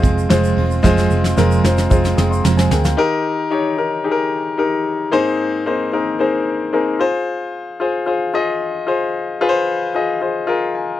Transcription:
Already playing: grand piano G#3 C4 F4 C5 D#5
0.02 picked electric bass F1, steel-string acoustic guitar F3 G#3 C4 G#4, kick, closed hi-hat, shaker
0.18 closed hi-hat, shaker
0.29 picked electric bass F1, steel-string acoustic guitar F2 C3 F3 G#3 C4 G#4, grand piano G#3 C4 F4 C5, snare, closed hi-hat, shaker
0.44 shaker
0.57 picked electric bass E1, steel-string acoustic guitar F3 G#3 C4 G#4, open hi-hat
0.71 shaker
0.83 picked electric bass F1, steel-string acoustic guitar F2 C3 F3 G#3 C4 G#4, grand piano G#3 C4 F4 C5, kick, snare, shaker
0.98 snare, shaker
1.10 picked electric bass F1, steel-string acoustic guitar G#3 C4 G#4, shaker
1.24 snare, shaker
1.36 picked electric bass F1, steel-string acoustic guitar F2 C3 F3 G#3 C4 G#4, grand piano G#3 C4 F4 A#4, snare, shaker
1.51 shaker
1.63 picked electric bass F1, steel-string acoustic guitar F3 G#3 C4 G#4, grand piano G#3 C4 F4 C5, snare, shaker
1.78 snare, shaker
1.90 picked electric bass F1, steel-string acoustic guitar F3 G#3 C4, grand piano G#3 C4 F4 C5, kick, shaker
1.94 steel-string acoustic guitar G#4
2.05 snare, shaker
2.17 picked electric bass F1, steel-string acoustic guitar F3 G#3 C4 G#4, grand piano G5 D#6, snare, shaker
2.31 grand piano D#5 C6, shaker
2.44 picked electric bass F1, steel-string acoustic guitar F2 C3 F3 G#3 C4 G#4, grand piano A#5, snare, shaker
2.57 grand piano C5 G#5, snare, shaker
2.71 picked electric bass D2, steel-string acoustic guitar F3 G#3 C4 G#4, grand piano A#4 G5, snare, shaker
2.84 grand piano G#4 F5, snare, shaker
2.97 grand piano D#3 D#4 G4 A#4
3.50 grand piano D#4 G4 C#5
3.77 grand piano D#4 G4 A#4
4.04 grand piano D#4 G4 G#4
4.12 grand piano A#4
4.58 grand piano D#4 G4 A#4
5.12 grand piano G#2 A#3 C4 D#4 G#4 C5
5.66 grand piano A#3 C4 D#4 G#4 C5
5.92 grand piano A#3 C4 D#4 G#4 A#4
6.19 grand piano A#3 C4 D#4 G#4 C5
6.73 grand piano A#3 C4 D#4 G#4 A#4
6.99 grand piano F4 G#4 C5
7.80 grand piano F4 G#4 C5
8.06 grand piano F4 G#4 C5
8.34 grand piano F4 G#4 D#5
8.87 grand piano F4 G#4 C5
9.41 grand piano F4 G#4 B4
9.49 grand piano C5
9.95 grand piano F4 G#4 D#5
10.21 grand piano F4 G#4 C5
10.47 grand piano F4 G#4 A#4
10.75 grand piano G#5

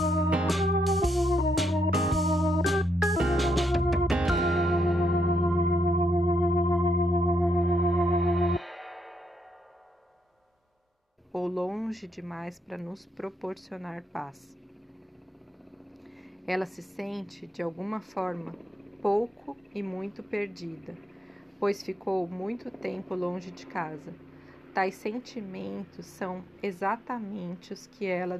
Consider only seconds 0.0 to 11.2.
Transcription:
Already playing: tonewheel organ F2 D#4
0.32 hollow-body jazz guitar D#3 G#3 C4
0.49 tonewheel organ G4, snare, closed hi-hat
0.86 open hi-hat
1.02 tonewheel organ C2 F4, kick, open hi-hat
1.38 tonewheel organ D#4
1.57 tonewheel organ F#2, snare, closed hi-hat
1.93 hollow-body jazz guitar D#3 G#3 C4, tonewheel organ D#4, open hi-hat
2.11 tonewheel organ F2, kick, open hi-hat
2.64 tonewheel organ G4, snare, closed hi-hat
3.02 tonewheel organ G#4, open hi-hat
3.16 tonewheel organ C2 E4 F4, hollow-body jazz guitar D#3
3.20 hollow-body jazz guitar G#3 C4
3.38 snare
3.56 snare
3.74 floor tom
3.93 floor tom
4.10 hollow-body jazz guitar D#3 G#3 C4, floor tom
4.25 tonewheel organ F2, hollow-body jazz guitar D#3, kick, crash
4.29 hollow-body jazz guitar G#3, tonewheel organ F4
4.37 hollow-body jazz guitar C4
4.65 cymbal swell

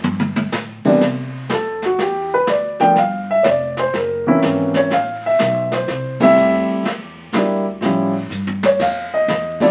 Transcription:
0.03 upright bass G2, high tom
0.20 mid tom
0.36 mid tom
0.52 upright bass A2, snare, hi-hat pedal
0.85 grand piano C2 E3 G3 B3 D4, muted upright bass stroke, kick, crash
1.01 upright bass C3, brush sweep, snare
1.49 upright bass F2, grand piano A4, snare, hi-hat pedal
1.82 grand piano F#4, snare
1.99 upright bass E2, grand piano G4, brush sweep, snare
2.34 grand piano B4
2.47 upright bass D2, grand piano D5, snare, hi-hat pedal
2.80 grand piano F3 A3 A#3 D4 G5, snare
2.96 upright bass G1, grand piano F5, brush sweep, snare
3.31 grand piano E5
3.43 upright bass F1, grand piano C#5, snare, hi-hat pedal
3.48 grand piano D5
3.77 grand piano C5, snare
3.93 upright bass F#1, grand piano A#4, brush sweep, snare
4.27 grand piano E3 A#3 C4 C#4 E4
4.42 upright bass G#1, snare, hi-hat pedal
4.74 grand piano C#5, kick, snare
4.90 upright bass A1, grand piano F5, brush sweep, snare
5.26 grand piano E5
5.39 upright bass B1, snare, hi-hat pedal
5.72 grand piano C5, snare
5.88 upright bass C2, brush sweep, snare
6.20 grand piano G3 A3 C4 E4 E5, kick, ride
6.36 upright bass F2, hi-hat pedal
6.68 muted upright bass stroke
6.84 upright bass E2, brush sweep, snare
7.32 upright bass D2, grand piano G3 A#3 D4 E4, snare, hi-hat pedal
7.81 upright bass A2, grand piano F3 G3 C#4 E4, brush sweep, snare
8.30 upright bass G2, hi-hat pedal
8.47 floor tom
8.63 grand piano C#5, snare
8.79 upright bass F2, grand piano F5, brush sweep, kick, snare, crash
9.14 grand piano D#5
9.28 upright bass E2, snare, hi-hat pedal
9.60 grand piano F3 A3 C4 E4 D5, kick, ride

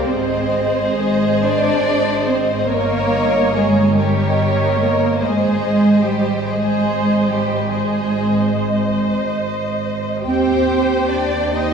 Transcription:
0.06 double bass section G#1, cello section C4, viola section G#4 C5, violin section C5 D#5
0.97 cello section G#3, violin section G#4
1.43 cello section D4, violin section D5
2.26 cello section C4, violin section C5
2.69 double bass section G1, cello section A#3, violin section A#4 D#5, viola section A#4 C#5
3.55 cello section G#3, violin section G#4
3.96 cello section G3, violin section G4 D#5, viola section A#4 C#5
4.79 cello section A#3, violin section A#4
5.19 double bass section G#1, cello section G#3, violin section G#4 D#5, viola section C5
6.04 cello section G3, violin section G4
6.45 cello section G#3, violin section G#4 D#5, viola section C5
7.29 cello section G3, violin section G4
7.69 cello section G#3, violin section G#4 D#5, viola section C5
10.24 double bass section D#2, cello section C4, viola section G4 C5, violin section C5 G5
11.08 cello section D4, violin section D5
11.52 cello section D#4, viola section G4 C5, violin section C5 D#5 G5

